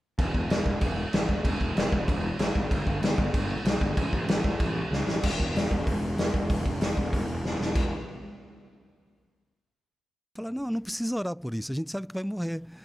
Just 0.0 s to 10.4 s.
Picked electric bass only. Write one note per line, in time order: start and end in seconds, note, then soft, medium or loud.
0.18 0.29 E1 medium
0.34 0.45 E1 medium
0.49 0.61 E1 medium
0.65 0.76 E1 medium
0.82 1.03 E1 medium
1.14 1.24 A1 medium
1.29 1.39 E1 medium
1.44 1.55 E1 loud
1.60 1.71 E1 medium
1.76 1.87 E1 loud
1.92 2.03 E1 loud
2.08 2.30 E1 medium
2.39 2.50 A1 medium
2.55 2.66 G#1 medium
2.71 2.81 G1 loud
2.87 2.97 G1 medium
3.02 3.13 G1 loud
3.18 3.29 G1 medium
3.34 3.56 G1 medium
3.65 3.76 B1 medium
3.81 3.92 G1 medium
3.97 4.08 A1 medium
4.13 4.23 A1 medium
4.28 4.39 A1 loud
4.45 4.55 A1 loud
4.60 4.81 A1 medium
4.91 5.02 C#2 medium
5.06 5.17 A1 medium
5.23 5.36 E1 loud
5.40 5.52 E1 medium
5.53 5.67 E1 medium
5.71 5.83 E1 medium
5.87 5.99 E1 medium
6.01 6.14 E1 medium
6.17 6.30 E1 medium
6.34 6.47 E1 medium
6.50 6.62 E1 medium
6.66 6.78 E1 medium
6.80 6.93 E1 medium
6.97 7.10 E1 medium
7.13 7.25 E1 medium
7.29 7.41 E1 medium
7.44 7.57 E1 medium
7.59 7.72 E1 medium
7.75 7.90 E1 medium